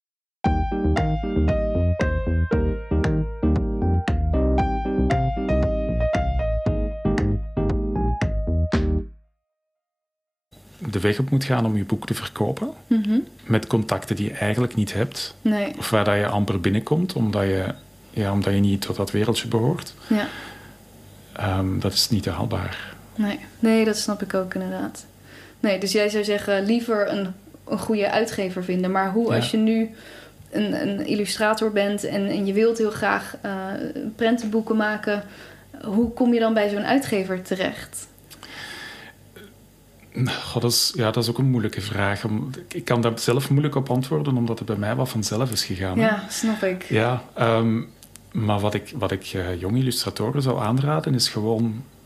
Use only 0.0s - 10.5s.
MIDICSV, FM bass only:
0, 0, Header, 1, 2, 480
1, 0, Start_track
1, 0, Key_signature, -3, "major"
1, 0, Tempo, 517241
1, 424, Time_signature, 4, 2, 24, 8
1, 9754, End_track
2, 0, Start_track
2, 0, Title_t, "FM bass"
2, 0, Program_c, 0, 39
2, 424, Note_on_c, 0, 39, 101
2, 580, Note_off_c, 0, 39, 0
2, 784, Note_on_c, 0, 39, 89
2, 862, Note_off_c, 0, 39, 0
2, 905, Note_on_c, 0, 51, 107
2, 1061, Note_off_c, 0, 51, 0
2, 1265, Note_on_c, 0, 39, 97
2, 1420, Note_off_c, 0, 39, 0
2, 1624, Note_on_c, 0, 41, 95
2, 1780, Note_off_c, 0, 41, 0
2, 1866, Note_on_c, 0, 39, 101
2, 2022, Note_off_c, 0, 39, 0
2, 2104, Note_on_c, 0, 40, 96
2, 2260, Note_off_c, 0, 40, 0
2, 2344, Note_on_c, 0, 39, 114
2, 2500, Note_off_c, 0, 39, 0
2, 2704, Note_on_c, 0, 39, 99
2, 2782, Note_off_c, 0, 39, 0
2, 2825, Note_on_c, 0, 51, 107
2, 2981, Note_off_c, 0, 51, 0
2, 3184, Note_on_c, 0, 39, 96
2, 3340, Note_off_c, 0, 39, 0
2, 3544, Note_on_c, 0, 41, 86
2, 3700, Note_off_c, 0, 41, 0
2, 3786, Note_on_c, 0, 39, 92
2, 4024, Note_on_c, 0, 36, 104
2, 4038, Note_off_c, 0, 39, 0
2, 4336, Note_off_c, 0, 36, 0
2, 4623, Note_on_c, 0, 36, 89
2, 4702, Note_off_c, 0, 36, 0
2, 4745, Note_on_c, 0, 48, 111
2, 4901, Note_off_c, 0, 48, 0
2, 5104, Note_on_c, 0, 36, 100
2, 5260, Note_off_c, 0, 36, 0
2, 5465, Note_on_c, 0, 34, 95
2, 5620, Note_off_c, 0, 34, 0
2, 5706, Note_on_c, 0, 36, 89
2, 5944, Note_on_c, 0, 33, 91
2, 5958, Note_off_c, 0, 36, 0
2, 6100, Note_off_c, 0, 33, 0
2, 6184, Note_on_c, 0, 32, 104
2, 6340, Note_off_c, 0, 32, 0
2, 6544, Note_on_c, 0, 32, 94
2, 6622, Note_off_c, 0, 32, 0
2, 6665, Note_on_c, 0, 44, 113
2, 6821, Note_off_c, 0, 44, 0
2, 7025, Note_on_c, 0, 32, 87
2, 7180, Note_off_c, 0, 32, 0
2, 7384, Note_on_c, 0, 34, 91
2, 7540, Note_off_c, 0, 34, 0
2, 7626, Note_on_c, 0, 32, 100
2, 7782, Note_off_c, 0, 32, 0
2, 7864, Note_on_c, 0, 40, 83
2, 8020, Note_off_c, 0, 40, 0
2, 8104, Note_on_c, 0, 39, 102
2, 8328, Note_off_c, 0, 39, 0
2, 9754, End_track
0, 0, End_of_file